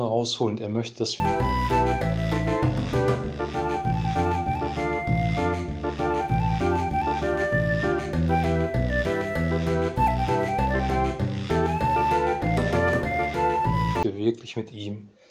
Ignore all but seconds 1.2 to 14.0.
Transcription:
1.24 transistor combo organ E4 G4 B4, flute G5, short guiro
1.40 fingered electric bass B1, flute B5, cowbell, high conga, low conga, long guiro
1.70 fingered electric bass B1, transistor combo organ E4 G4 B4, flute A5, cowbell, high conga, low timbale, short guiro
1.86 flute G5, short guiro
2.01 fingered electric bass A1, flute E5, cowbell, high conga, long guiro
2.16 flute E5
2.31 transistor combo organ E4 A4 C5, cowbell, high timbale, short guiro
2.47 transistor combo organ E4 A4 C5, high timbale, short guiro
2.62 fingered electric bass G1, cowbell, low conga, high timbale, long guiro
2.77 low conga
2.93 fingered electric bass D2, transistor combo organ D4 G4 B4, cowbell, low conga, short guiro
3.08 low conga, low timbale, short guiro
3.23 fingered electric bass D2, high conga, long guiro
3.39 transistor combo organ D4 F4 A4
3.54 transistor combo organ D4 F4 A4, flute G5, high conga, short guiro
3.64 flute A5
3.69 short guiro
3.74 flute G5
3.84 fingered electric bass A1, flute G5, high conga, low conga, long guiro
3.94 flute A5
4.05 flute G5
4.14 fingered electric bass F2, transistor combo organ D4 F4 A4, flute G5, high conga, short guiro
4.24 flute A5
4.31 flute G5, short guiro
4.45 fingered electric bass D2, flute G5, high conga, low conga, long guiro
4.55 flute A5
4.61 transistor combo organ D4 F4 A4
4.66 flute G5
4.76 transistor combo organ D4 F4 A4, flute F5, high conga, short guiro
4.92 short guiro
5.07 fingered electric bass A1, high conga, low conga, long guiro
5.37 fingered electric bass F2, transistor combo organ D4 F4 A4, high conga, short guiro
5.53 short guiro
5.68 fingered electric bass D2, high conga, long guiro
5.83 transistor combo organ D4 F4 A4
5.99 transistor combo organ D4 F4 A4, flute G5, high conga, short guiro
6.09 flute A5
6.14 short guiro
6.19 flute G5
6.29 fingered electric bass A1, flute G5, high conga, low conga, long guiro
6.40 flute A5
6.50 flute G5
6.60 fingered electric bass F2, transistor combo organ D4 F4 G4, flute G5, high conga, short guiro
6.71 flute A5
6.75 short guiro
6.80 flute G5
6.91 fingered electric bass D2, flute G5, high conga, long guiro
7.02 flute A5
7.07 transistor combo organ D4 F4 A4
7.12 flute G5
7.22 transistor combo organ D4 F4 G4, flute D5, high conga, short guiro
7.37 short guiro
7.52 fingered electric bass A1, high conga, low conga, long guiro
7.83 fingered electric bass D2, transistor combo organ D4 F4 G4, high conga, short guiro
7.98 short guiro
8.13 fingered electric bass E2, cowbell, long guiro
8.29 transistor combo organ E4 G4 B4, flute G5
8.44 transistor combo organ E4 G4 B4, flute E5, cowbell, high conga, short guiro
8.59 short guiro
8.74 fingered electric bass B1, cowbell, high conga, low conga, long guiro
8.90 flute D5
9.05 fingered electric bass G2, transistor combo organ E4 G4 B4, flute E5, cowbell, high conga, low timbale, short guiro
9.20 short guiro
9.35 fingered electric bass E2, cowbell, high conga, long guiro
9.51 transistor combo organ E4 G4 B4
9.66 transistor combo organ E4 G4 B4, cowbell, high conga, short guiro
9.82 short guiro
9.97 fingered electric bass B1, flute A5, cowbell, high conga, low conga, long guiro
10.08 flute E5
10.18 flute G5
10.28 fingered electric bass G2, transistor combo organ E4 G4 B4, flute A5, cowbell, high conga, low conga, short guiro
10.38 flute E5
10.43 short guiro
10.48 flute G5
10.58 fingered electric bass C2, flute A5, cowbell, high conga, long guiro
10.69 flute D5
10.74 transistor combo organ E4 G4 C5
10.79 flute G5
10.89 transistor combo organ E4 G4 C5, flute G5, cowbell, high conga, short guiro
11.04 short guiro
11.20 fingered electric bass G2, cowbell, high conga, low conga, long guiro
11.49 fingered electric bass E2, transistor combo organ E4 G4 A4, cowbell, high conga, low timbale, short guiro
11.65 flute A5, short guiro
11.81 fingered electric bass D2, cowbell, high conga, low conga, long guiro
11.96 transistor combo organ F4 A4 D5
12.11 transistor combo organ F4 A4 B4, cowbell, high conga, short guiro
12.26 flute G5, short guiro
12.42 fingered electric bass A1, flute F5, cowbell, high conga, high timbale, long guiro
12.57 flute D5, low timbale
12.62 high conga
12.72 fingered electric bass F2, transistor combo organ F4 A4 D5, flute D5, cowbell, low conga, low timbale, short guiro
12.88 low timbale, short guiro
12.93 low conga
13.03 fingered electric bass D2, flute F5, cowbell, high conga, long guiro
13.18 transistor combo organ F4 A4 D5
13.34 transistor combo organ F4 A4 B4, flute A5, cowbell, high conga, short guiro
13.49 short guiro
13.64 fingered electric bass A1, flute B5, cowbell, high conga, low conga, long guiro
13.95 fingered electric bass F2, transistor combo organ F4 A4 D5, flute A5, cowbell, high conga, low timbale, short guiro

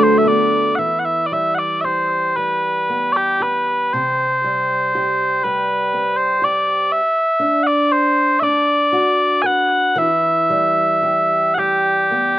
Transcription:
Already playing: steel-string acoustic guitar D2 D3 A3 B3 F#4, brass ensemble F#3 D4 B4, cello B3
0.03 bagpipes C5
0.18 bagpipes E5
0.25 steel-string acoustic guitar B3, bagpipes D5
0.75 steel-string acoustic guitar E3, bagpipes E5 F#5
0.99 bagpipes F#5
1.05 bagpipes E5
1.26 bagpipes D5
1.32 steel-string acoustic guitar G3, bagpipes E5
1.55 bagpipes D5 F#5
1.81 steel-string acoustic guitar G4, bagpipes C5 E5
2.36 steel-string acoustic guitar G3, bagpipes B4
2.89 steel-string acoustic guitar B3
3.13 bagpipes G4 D5
3.40 steel-string acoustic guitar G4, bagpipes B4
3.93 steel-string acoustic guitar C3, bagpipes C5
4.44 steel-string acoustic guitar G3
4.95 steel-string acoustic guitar G4
5.44 steel-string acoustic guitar G3, bagpipes B4
5.93 steel-string acoustic guitar C4
6.17 bagpipes C5
6.42 steel-string acoustic guitar G4, bagpipes D5
6.92 bagpipes E5
7.40 steel-string acoustic guitar D4
7.63 bagpipes D5 F#5
7.92 bagpipes C5
8.40 steel-string acoustic guitar D4, bagpipes D5 E5
8.93 steel-string acoustic guitar F#4
9.42 steel-string acoustic guitar B4, bagpipes G#5
9.46 bagpipes F#5
9.96 steel-string acoustic guitar E3, bagpipes E5
10.50 steel-string acoustic guitar G3
11.03 steel-string acoustic guitar G4
11.54 steel-string acoustic guitar G3, bagpipes F#5
11.59 bagpipes G4
12.11 steel-string acoustic guitar B3

